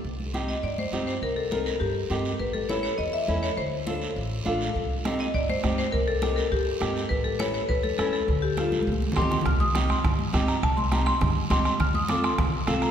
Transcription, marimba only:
\new Staff \with { instrumentName = "Marimba" } { \time 4/4 \key c \dorian \tempo 4 = 204 r4. ees''8 d''8 c''4 c''8 | bes'8 a'8 a'8 bes'8 g'4. r8 | b'8 a'8 cis''8 cis''8 ees''8 e''4 cis''8 | c''2. r4 |
r4. ees''8 d''8 c''4 c''8 | bes'8 a'8 a'8 bes'8 g'4. r8 | b'8 a'8 cis''8 cis''8 b'8 a'8 a'8 a'8~ | a'8 g'8 f'2 c'''8 c'''8 |
f'''8 ees'''4 c'''2 bes''8 | a''8 c'''8 bes''8 c'''4. c'''8 c'''8 | f'''8 ees'''8 d'''8 c'''2 bes''8 | }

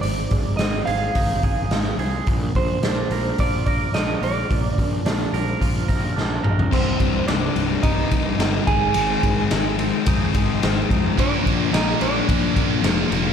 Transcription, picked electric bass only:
\new Staff \with { instrumentName = "Picked electric bass" } { \clef bass \time 4/4 \key bes \mixolydian \tempo 4 = 108 aes,,8 aes,,8 aes,,8 aes,,8 aes,,8 aes,,8 aes,,8 c,8 | bes,,8 bes,,8 bes,,8 bes,,8 bes,,4 bes,,8 bes,,8 | bes,,8 bes,,8 bes,,8 bes,,8 bes,,8 bes,,8 bes,,8 bes,,8 | c,,8 c,,8 c,,8 c,,8 c,,8 c,,8 g,,8 aes,,8 |
aes,,8 aes,,8 aes,,4 f,8 aes,,8 aes,,8 f,8 | bes,,8 bes,,8 bes,,8 bes,,8 bes,,8 bes,,8 f,,8 f,,8 | }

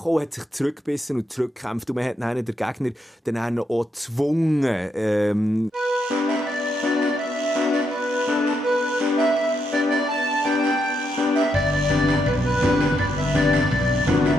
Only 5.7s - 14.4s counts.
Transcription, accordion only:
\new Staff \with { instrumentName = "Accordion" } { \time 4/4 \key g \major \tempo 4 = 166 b'4 r8 e''8 d''4 d''4 | e''4. d''8 b'4. r8 | b'4 r8 e''4 r8 d''8 d''8 | a''4 g''2 r8 e''8 |
d''8 d''4. b'8 b'4. | d''8 e''8 d''2 r8 e''8 | }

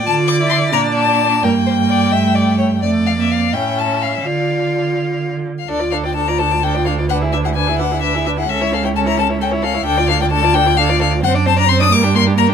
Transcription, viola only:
\new Staff \with { instrumentName = "Viola" } { \time 6/8 \key d \minor \tempo 4. = 86 f'8. e'8. d'4. | bes4. a4. | a8. bes8. cis'4. | f'2~ f'8 r8 |
d'16 f'16 d'16 f'16 d'16 f'16 d'16 f'16 d'16 f'16 d'16 f'16 | d'16 e'16 d'16 e'16 d'16 e'16 d'16 e'16 d'16 e'16 d'16 e'16 | cis'16 e'16 cis'16 e'16 cis'16 e'16 cis'16 e'16 cis'16 e'16 cis'16 e'16 | d'16 f'16 d'16 f'16 d'16 f'16 d'16 f'16 d'16 f'16 d'16 f'16 |
\key g \minor c'16 d'16 c'16 d'16 c'16 d'16 bes16 d'16 bes16 d'16 bes16 d'16 | }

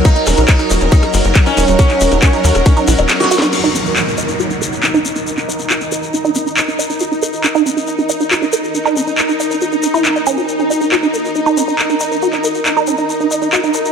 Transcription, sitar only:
\new Staff \with { instrumentName = "Sitar" } { \time 4/4 \key ees \minor \tempo 4 = 138 ees'8 r8 ees'8 r8 ees'16 r4 des'8 r16 | des'8 r8 des'8 r8 des'16 r4 ges'8 r16 | r1 | r1 |
r1 | r1 | r1 | r1 | }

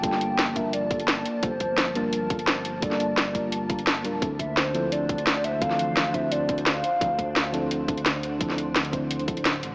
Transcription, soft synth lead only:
\new Staff \with { instrumentName = "Soft synth lead" } { \time 4/4 \key g \dorian \tempo 4 = 172 g''4. e''8 d''2 | c''4. bes'4. c''4 | d''2 r2 | r8 e''8 c''4 d''4. e''8 |
f''4. e''8 d''4 f''4~ | f''2 r2 | r1 | }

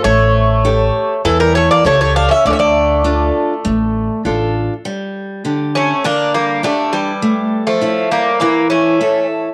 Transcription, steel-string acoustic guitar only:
\new Staff \with { instrumentName = "Steel-string acoustic guitar" } { \time 4/4 \key g \dorian \tempo 4 = 101 a4 <g' a' cis''>4 e4 <g' a' cis''>4 | d4 <d' f' a'>4 a4 <d' f' a'>4 | g4 <d g'>4 d4 <d' g' d''>4 | a4 <e' a' cis''>4 e4 <e' a' cis''>4 | }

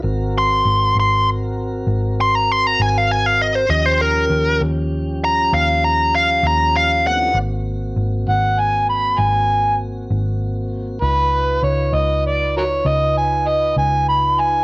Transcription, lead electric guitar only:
\new Staff \with { instrumentName = "Lead electric guitar" } { \time 12/8 \key aes \mixolydian \tempo 4. = 66 r8 c'''4 c'''8 r4. c'''16 bes''16 c'''16 bes''16 aes''16 f''16 aes''16 f''16 ees''16 c''16 | ees''16 c''16 bes'4 r4 bes''8 f''8 bes''8 f''8 bes''8 f''8 ges''8 | r1. | r1. | }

